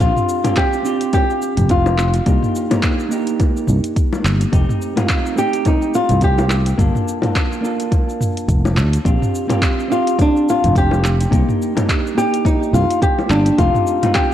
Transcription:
0.00 fretless electric bass A#1, clean electric guitar C4 D4 F4 G4, nylon-string guitar F4, kick, closed hi-hat, cabasa
0.16 mid tom, cabasa
0.29 cabasa
0.44 clean electric guitar C4 D4 F4 G4, closed hi-hat, mid tom, high bongo, cabasa
0.56 nylon-string guitar G4, kick, clap, closed hi-hat, cabasa
0.73 cabasa
0.83 clean electric guitar C4 D4 F4 G4, cabasa
1.01 closed hi-hat, cabasa
1.13 nylon-string guitar G4, kick, closed hi-hat, high bongo, cabasa
1.30 cabasa
1.42 cabasa
1.57 fretless electric bass F1, closed hi-hat, mid tom, cabasa
1.69 nylon-string guitar F4, kick, closed hi-hat, cabasa
1.86 high bongo, cabasa
1.98 clap, cabasa
2.14 closed hi-hat, cabasa
2.26 fretless electric bass C2, clean electric guitar A#3 D4 D#4 G4, kick, closed hi-hat, cabasa
2.43 mid tom, cabasa
2.56 cabasa
2.70 clean electric guitar A#3 D4 D#4 G4, closed hi-hat, mid tom, high bongo, cabasa
2.83 kick, clap, closed hi-hat, cabasa
3.00 cabasa
3.09 clean electric guitar A#3 D4 D#4, cabasa
3.13 clean electric guitar G4
3.27 closed hi-hat, cabasa
3.40 kick, closed hi-hat, high bongo, cabasa
3.57 cabasa
3.67 fretless electric bass C2, mid tom, cabasa
3.84 closed hi-hat, cabasa
3.96 kick, closed hi-hat, cabasa
4.13 high bongo, cabasa
4.24 fretless electric bass G1, clap, cabasa
4.41 closed hi-hat, cabasa
4.52 fretless electric bass F1, clean electric guitar A3 C4 D#4 G4, kick, closed hi-hat, cabasa
4.69 mid tom, cabasa
4.82 cabasa
4.96 clean electric guitar A3 C4 D#4 F4, closed hi-hat, mid tom, high bongo, cabasa
5.09 kick, clap, closed hi-hat, cabasa
5.26 cabasa
5.35 clean electric guitar A3 C4 D#4 G4, nylon-string guitar G4, cabasa
5.53 closed hi-hat, cabasa
5.65 nylon-string guitar D#4, kick, closed hi-hat, high bongo, cabasa
5.82 cabasa
5.94 nylon-string guitar F4, cabasa
6.09 fretless electric bass C2, closed hi-hat, mid tom, cabasa
6.21 nylon-string guitar G4, kick, closed hi-hat, cabasa
6.38 high bongo, cabasa
6.50 clap, cabasa
6.66 closed hi-hat, cabasa
6.78 fretless electric bass G1, clean electric guitar A#3 D4 F4 A4, kick, closed hi-hat, cabasa
6.95 mid tom, cabasa
7.08 cabasa
7.22 clean electric guitar A#3 D4 F4 A4, closed hi-hat, mid tom, high bongo, cabasa
7.35 kick, clap, closed hi-hat, cabasa
7.52 cabasa
7.61 clean electric guitar A#3 D4 F4 A4, cabasa
7.80 closed hi-hat, cabasa
7.92 kick, closed hi-hat, high bongo, cabasa
8.09 cabasa
8.21 mid tom, cabasa
8.37 closed hi-hat, cabasa
8.48 fretless electric bass F1, kick, closed hi-hat, cabasa
8.65 high bongo, cabasa
8.77 fretless electric bass D2, clap, cabasa
8.93 closed hi-hat, cabasa
9.05 fretless electric bass A#1, clean electric guitar C4 D4 F4 G4, kick, closed hi-hat, cabasa
9.22 mid tom, cabasa
9.35 cabasa
9.48 clean electric guitar C4 D4 F4 G4, closed hi-hat, mid tom, high bongo, cabasa
9.62 kick, clap, closed hi-hat, cabasa
9.80 cabasa
9.88 clean electric guitar C4 D4 F4 G4, nylon-string guitar F4, cabasa
10.07 closed hi-hat, cabasa
10.19 nylon-string guitar D4, kick, closed hi-hat, high bongo, cabasa
10.36 cabasa
10.49 nylon-string guitar F4, cabasa
10.64 fretless electric bass F1, closed hi-hat, mid tom, cabasa
10.75 nylon-string guitar G4, kick, closed hi-hat, cabasa
10.91 high bongo, cabasa
11.04 clap, cabasa
11.21 closed hi-hat, cabasa
11.31 fretless electric bass C2, clean electric guitar A#3 D4 D#4 G4, kick, closed hi-hat, cabasa
11.49 mid tom, cabasa
11.62 cabasa
11.75 clean electric guitar A#3 D4 D#4 G4, closed hi-hat, mid tom, high bongo, cabasa
11.89 kick, clap, closed hi-hat, cabasa
12.07 cabasa
12.15 clean electric guitar A#3 D4 D#4 G4, nylon-string guitar G4, cabasa
12.34 closed hi-hat, cabasa
12.45 nylon-string guitar D#4, kick, closed hi-hat, high bongo, cabasa
12.63 cabasa
12.73 fretless electric bass C2, nylon-string guitar F4, mid tom, cabasa
12.90 closed hi-hat, cabasa
13.02 nylon-string guitar G4, kick, closed hi-hat, cabasa
13.19 high bongo, cabasa
13.30 fretless electric bass G1, nylon-string guitar D4, clap, cabasa
13.46 closed hi-hat, cabasa
13.58 fretless electric bass F1, clean electric guitar A3 C4 D#4 G4, nylon-string guitar F4, kick, closed hi-hat, cabasa
13.74 mid tom, cabasa
13.87 cabasa
14.02 clean electric guitar A3 C4 D#4 F4, closed hi-hat, mid tom, high bongo, cabasa
14.14 nylon-string guitar G4, kick, clap, closed hi-hat, cabasa

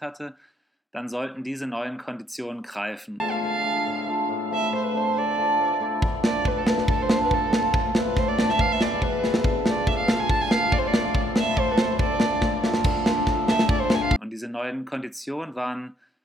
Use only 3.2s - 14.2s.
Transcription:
Already playing: hammered dulcimer A2, violin A5
3.20 hammered dulcimer A3 D4 F4
3.31 violin F5
3.42 hammered dulcimer D3, violin F5
3.63 hammered dulcimer A3 D4 G#4
3.85 hammered dulcimer A2
4.06 hammered dulcimer A3 D4 F4
4.29 hammered dulcimer A2
4.51 hammered dulcimer A3 C4 E4, violin E5
4.72 hammered dulcimer A2, violin C5
4.84 violin B4
4.94 hammered dulcimer A3 C4 D4, violin C5
5.16 hammered dulcimer D3, violin D5
5.37 hammered dulcimer A3 D4 F4
5.59 hammered dulcimer A2
5.80 hammered dulcimer A3 D4 E4
6.02 hammered dulcimer D3, kick
6.23 hammered dulcimer A3 D4 F4, violin D5, snare
6.45 hammered dulcimer A2, violin B4, kick
6.58 violin A4
6.66 hammered dulcimer A3 D4 E4, violin B4, snare
6.78 snare
6.88 hammered dulcimer D3, violin A4, kick
7.03 violin C5
7.09 hammered dulcimer A3 D4 F4, snare
7.24 violin B4
7.30 hammered dulcimer A2, violin A4, kick
7.53 hammered dulcimer A3 D4 F4, snare
7.74 hammered dulcimer A2, kick
7.94 hammered dulcimer A3 C4 E4, violin B4, snare
8.17 hammered dulcimer A2, violin C5, kick, snare
8.28 violin D5
8.38 hammered dulcimer A3 C4 D4, snare
8.49 violin E5, snare
8.59 hammered dulcimer E3, violin F5, kick
8.72 violin E5
8.80 hammered dulcimer G#3 B3 E4, violin D5, snare
9.01 hammered dulcimer B2, violin B4, kick
9.22 hammered dulcimer G#3 B3 E4, snare
9.34 snare
9.44 hammered dulcimer D3, kick
9.64 hammered dulcimer A3 D4 F4, snare
9.69 violin D5
9.86 hammered dulcimer A2, violin E5, kick
9.99 violin F5
10.08 hammered dulcimer A3 D4 F4, snare
10.20 violin G#5
10.29 hammered dulcimer D3, violin A5, kick
10.41 violin G#5
10.50 hammered dulcimer A3 D4 F4, violin F5, snare
10.71 hammered dulcimer A2, violin D5, kick
10.79 violin C5
10.88 violin D5
10.92 hammered dulcimer A3 D4 F4, snare
11.14 hammered dulcimer A2, kick
11.35 hammered dulcimer A3 C4 E4, violin E5, snare
11.56 hammered dulcimer A2, violin C5, kick
11.71 violin A4 B4
11.75 hammered dulcimer A3 C4 E4, violin B4, snare
11.80 violin C5
11.99 hammered dulcimer D3, violin D5, kick
12.19 hammered dulcimer A3 D4 F4, snare
12.41 hammered dulcimer A2, kick, snare
12.64 hammered dulcimer A3 D4 F4, snare
12.74 snare
12.84 hammered dulcimer D3, kick, crash
13.06 hammered dulcimer A3 D4 F4, snare
13.27 hammered dulcimer A2, kick, snare
13.47 hammered dulcimer A3 D4 G#4, violin E5, snare
13.59 snare
13.69 hammered dulcimer D3, violin D5, kick
13.81 violin C5
13.90 hammered dulcimer A3 D4 F4, snare
13.94 violin G#5
14.01 violin F5
14.11 hammered dulcimer A2, kick

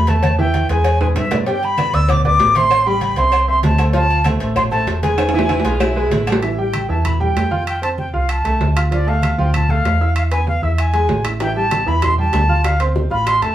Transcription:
Already playing: fingered electric bass E2, flute B5
0.07 grand piano A3 A4 B4, flute A5, cowbell, high conga, low agogo
0.23 cowbell, high conga, low agogo
0.39 grand piano E3 E4 E5, flute G5, high conga
0.54 cowbell, high conga, low timbale, low agogo
0.69 fingered electric bass E2, grand piano G#3 G#4 B4, flute G#5, cowbell, low agogo
0.84 cowbell, low agogo
1.00 grand piano G#3 G#4 B4, flute G#5, low conga, high timbale
1.16 fingered electric bass G2, flute E5, cowbell, low conga, high timbale, low agogo
1.31 grand piano B3 B4 D5, cowbell, low conga, low timbale, low agogo
1.46 grand piano G3 G4 G5, flute G5, cowbell, high conga
1.62 flute B5, high conga, low agogo
1.78 grand piano B3 B4 D5, cowbell, high conga, low timbale, low agogo, claves
1.93 fingered electric bass D2, grand piano B3 B4 D5, flute E6, cowbell, high conga
2.09 flute D6, cowbell, high conga, low conga, low agogo, claves
2.25 grand piano B3 B4 D5, flute D6, high conga, low conga, low agogo
2.39 fingered electric bass A1, cowbell, low timbale
2.55 grand piano C4 C5 E5, flute C6, cowbell, high conga, low agogo
2.71 cowbell, high conga, low agogo, claves
2.86 grand piano G3 G4 G5, flute B5, high conga
3.01 cowbell, high conga, low timbale, low agogo
3.16 fingered electric bass C2, grand piano C4 C5 E5, flute C6, cowbell, low agogo
3.32 cowbell, high conga, low agogo, claves
3.48 grand piano C4 C5 E5, flute C6, high conga
3.62 fingered electric bass D2, flute A5, cowbell, high conga, low timbale, low agogo
3.78 grand piano A3 A4 C5, cowbell, high conga, low agogo, claves
3.93 grand piano F3 F4 F5, flute A5, cowbell, high conga
4.10 high conga, low agogo
4.24 grand piano A3 A4 C5, cowbell, high conga, low timbale, low agogo, claves
4.40 fingered electric bass A1, grand piano A3 A4 C5, cowbell
4.56 flute C6, cowbell, high conga, low conga, low agogo, claves
4.71 grand piano A3 A4 C5, flute A5, low agogo
4.86 fingered electric bass E1, cowbell, high conga, low timbale
5.02 grand piano G#3 G#4 B4, flute G#5, cowbell, high conga, low agogo
5.18 cowbell, high conga, high timbale, low agogo, claves
5.29 high timbale
5.33 grand piano E3 E4 E5, saxophone section E4, high conga
5.39 low timbale
5.49 saxophone section E4, cowbell, high conga, high timbale, low agogo
5.60 low timbale
5.64 fingered electric bass B1, grand piano G#3 G#4 B4, saxophone section F4, cowbell, low agogo
5.80 saxophone section E4, cowbell, high conga, low timbale, low agogo, claves
5.96 grand piano G#3 G#4 B4, high conga
6.10 fingered electric bass A1, saxophone section E4, cowbell, high conga, low timbale, low agogo
6.27 grand piano G3 G4 A4, cowbell, high conga, low agogo, claves
6.32 low timbale
6.43 grand piano E3 E4 E5, flute E5, high conga, high timbale
6.58 grand piano G3 G4 G5, flute G5, high conga
6.74 high conga, high timbale, low timbale, claves
6.89 fingered electric bass E2, grand piano E3 E4 E5, flute A5, high conga
7.05 flute B5, high conga, low conga, high timbale, claves
7.20 grand piano G3 G4 G5, flute G5, high conga, low conga
7.35 fingered electric bass F2, high conga, high timbale, low timbale
7.51 grand piano F4 F5 F6, high conga
7.67 flute G5, high conga, high timbale, claves
7.82 grand piano C4 C5 C6, flute A5, high conga, high timbale
7.98 flute G5, high conga, low timbale
8.13 fingered electric bass C2, grand piano F4 F5 F6, flute F5, high conga
8.29 flute A5, high conga, high timbale, claves
8.44 fingered electric bass C2, grand piano A3 A4 A5, high conga, high timbale
8.60 fingered electric bass D2, high conga, low timbale
8.76 grand piano F4 F5 F6, high timbale, claves
8.91 grand piano F3 F4 F5, flute D5, high conga, high timbale
9.07 grand piano A3 A4 A5, flute F5, high conga
9.22 high conga, high timbale, low timbale, claves
9.38 fingered electric bass D2, grand piano F3 F4 F5, flute G5
9.54 flute A5, high conga, low conga, high timbale, claves
9.69 grand piano A3 A4 A5, flute F5, high conga, low conga
9.84 fingered electric bass E2, high conga, high timbale, low timbale
10.01 grand piano E4 E5 E6
10.16 flute F5, high conga, high timbale, claves
10.31 grand piano B3 B4 B5, flute G#5, high conga, high timbale
10.47 flute F5, high conga, low timbale
10.62 fingered electric bass E2, grand piano E4 E5 E6, flute E5, high conga
10.78 flute G#5, high conga, high timbale, claves
10.93 grand piano G#3 G#4 G#5, high conga, high timbale
11.09 fingered electric bass A1, high conga, low timbale
11.25 grand piano E4 E5 E6, high conga, high timbale, claves
11.40 grand piano E3 E4 E5, flute G5, high bongo, high conga, high timbale
11.56 grand piano G3 G4 G5, flute A5, high conga
11.71 high bongo, high conga, high timbale, low timbale, claves
11.86 fingered electric bass E2, grand piano E3 E4 E5, flute B5, high conga
12.02 flute C6, high bongo, high conga, low conga, high timbale, claves
12.18 grand piano G3 G4 G5, flute A5, high conga
12.33 fingered electric bass D2, high bongo, low bongo, high timbale, low timbale
12.49 grand piano F4 F5 F6, high conga
12.64 flute F5, high bongo, high conga, high timbale, claves
12.80 grand piano C4 C5 C6, high conga, high timbale
12.96 high bongo, high conga, low timbale
13.10 fingered electric bass A1, grand piano F4 F5 F6, flute B5, high bongo, high conga
13.26 flute C6, high bongo, high conga, high timbale, claves
13.41 fingered electric bass F1, grand piano A3 A4 A5, flute A5, high bongo, high conga, high timbale

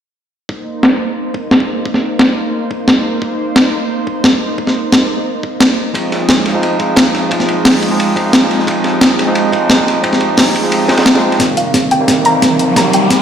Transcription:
0.49 analog synth pad A#3 D#4 C5, kick
0.83 snare
1.34 kick
1.51 snare
1.60 kick
1.86 kick
1.94 snare
2.19 snare
2.71 kick
2.88 snare
3.22 kick
3.56 snare
4.07 kick
4.24 snare
4.33 kick
4.58 kick
4.67 snare
4.92 snare
5.43 kick
5.60 snare
5.93 tine electric piano F3 G#3 C4 D#4, analog synth pad G#3 F4 D#5, kick, ride
6.12 snare, ride
6.29 snare, ride
6.46 snare, ride
6.54 tine electric piano F3 G#3 C4 D#4
6.63 ride
6.79 tine electric piano F3 G#3 C4 D#4, kick, ride
6.96 snare, ride
7.06 kick
7.14 snare, ride
7.30 tine electric piano F3 G#3 C4 D#4, kick, ride
7.40 snare, ride
7.48 ride
7.65 snare, open hi-hat
7.82 ride
7.91 tine electric piano F3 G#3 C4 D#4
8.00 ride
8.15 tine electric piano F3 G#3 C4 D#4, kick, ride
8.33 snare, ride
8.42 snare
8.51 snare, ride
8.59 snare
8.66 tine electric piano F3 G#3 C4 D#4, analog synth pad G4, kick, ride
8.84 snare, ride
9.01 snare, ride
9.19 snare, ride
9.27 tine electric piano F3 G#3 C4 D#4
9.35 ride
9.51 tine electric piano F3 G#3 C4 D#4, kick, ride
9.69 snare, ride
9.78 kick
9.87 snare, ride
10.03 tine electric piano F3 G#3 C4 D#4, kick, ride
10.13 snare, ride
10.21 ride
10.37 snare, open hi-hat
10.55 kick, ride
10.63 tine electric piano F3 G#3 C4 D#4
10.72 ride
10.88 tine electric piano F3 G#3 C4 D#4, kick, snare, ride
10.97 snare, ride
11.06 snare, ride
11.14 tine electric piano F3 G#3 C4 F4, snare, ride
11.32 snare, ride
11.39 tine electric piano C3 D#3 G3 A#3, analog synth pad C4 A#4 D#5, kick, snare, closed hi-hat, riser
11.57 synth pluck F5, closed hi-hat
11.74 kick, snare, closed hi-hat
11.91 synth pluck G5, closed hi-hat
12.00 tine electric piano C3 D#3 G3 A#3
12.08 kick, snare, closed hi-hat
12.24 tine electric piano C3 D#3 G3 A#3, synth pluck A#5, closed hi-hat
12.42 kick, snare, closed hi-hat
12.59 closed hi-hat
12.75 tine electric piano C3 D#3 G3 A#3, synth pluck A#5, kick, snare, closed hi-hat
12.93 synth pluck G5, closed hi-hat
13.10 kick, snare, closed hi-hat

